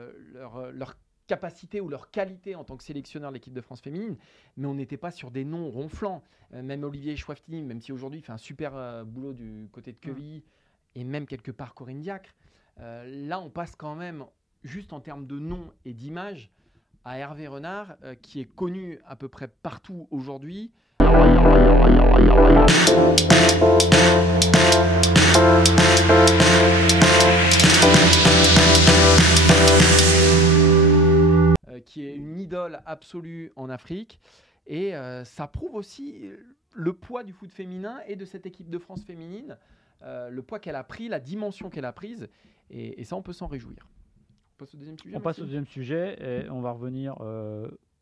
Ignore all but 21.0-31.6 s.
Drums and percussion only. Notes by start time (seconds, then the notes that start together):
22.68 snare
22.87 closed hi-hat
23.18 closed hi-hat
23.30 snare
23.49 closed hi-hat
23.80 closed hi-hat
23.92 snare
24.42 closed hi-hat
24.54 snare
24.72 closed hi-hat
25.03 closed hi-hat
25.16 snare
25.34 closed hi-hat
25.66 closed hi-hat
25.78 snare
25.97 closed hi-hat
26.27 closed hi-hat
26.40 snare
26.89 closed hi-hat
27.02 snare
27.20 closed hi-hat
27.51 closed hi-hat
27.53 closed hi-hat
27.60 closed hi-hat
27.64 snare, closed hi-hat
27.70 closed hi-hat
27.74 closed hi-hat
27.82 closed hi-hat
27.94 snare
28.13 closed hi-hat
28.25 snare
28.44 closed hi-hat
28.56 snare
28.75 closed hi-hat
28.87 snare
29.18 snare
29.37 closed hi-hat
29.49 snare
29.68 closed hi-hat
29.80 snare
29.99 closed hi-hat